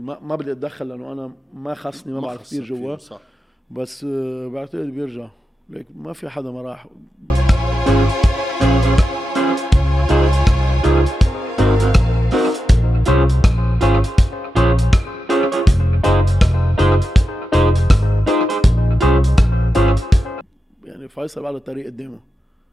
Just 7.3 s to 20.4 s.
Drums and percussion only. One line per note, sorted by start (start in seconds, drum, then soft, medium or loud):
7.35 closed hi-hat medium
7.49 kick loud
7.49 cross-stick loud
7.49 closed hi-hat medium
7.86 closed hi-hat medium
8.09 closed hi-hat soft
8.23 kick loud
8.23 closed hi-hat loud
8.61 closed hi-hat medium
8.82 closed hi-hat medium
8.98 kick loud
8.98 cross-stick loud
8.98 closed hi-hat loud
9.35 closed hi-hat medium
9.57 closed hi-hat medium
9.72 kick loud
9.72 closed hi-hat loud
10.09 closed hi-hat medium
10.33 closed hi-hat medium
10.47 kick loud
10.47 cross-stick loud
10.47 closed hi-hat medium
10.84 closed hi-hat medium
11.06 closed hi-hat medium
11.21 kick loud
11.21 closed hi-hat loud
11.58 closed hi-hat medium
11.80 closed hi-hat medium
11.94 kick loud
11.94 cross-stick loud
11.94 closed hi-hat loud
12.31 open hi-hat medium
12.54 closed hi-hat medium
12.69 kick loud
12.69 closed hi-hat loud
13.05 closed hi-hat medium
13.29 closed hi-hat medium
13.44 kick loud
13.44 cross-stick loud
13.44 closed hi-hat loud
13.81 closed hi-hat medium
14.04 closed hi-hat medium
14.18 kick loud
14.18 closed hi-hat loud
14.56 closed hi-hat medium
14.79 closed hi-hat medium
14.93 kick loud
14.93 cross-stick loud
14.93 closed hi-hat loud
15.30 closed hi-hat medium
15.52 closed hi-hat medium
15.67 kick loud
15.67 closed hi-hat loud
16.04 closed hi-hat medium
16.27 closed hi-hat medium
16.41 kick loud
16.41 cross-stick loud
16.41 closed hi-hat loud
16.79 closed hi-hat medium
17.02 closed hi-hat medium
17.16 kick loud
17.16 closed hi-hat loud
17.53 closed hi-hat medium
17.75 closed hi-hat medium
17.90 kick loud
17.90 cross-stick loud
17.90 closed hi-hat loud
18.27 closed hi-hat medium
18.50 closed hi-hat medium
18.64 kick loud
18.64 closed hi-hat loud
19.01 closed hi-hat medium
19.24 closed hi-hat medium
19.38 kick loud
19.38 cross-stick loud
19.38 closed hi-hat medium
19.75 closed hi-hat medium
19.97 closed hi-hat medium
20.12 kick loud
20.12 closed hi-hat loud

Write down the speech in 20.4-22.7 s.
يعني فيصل بعد الطريق قدامه.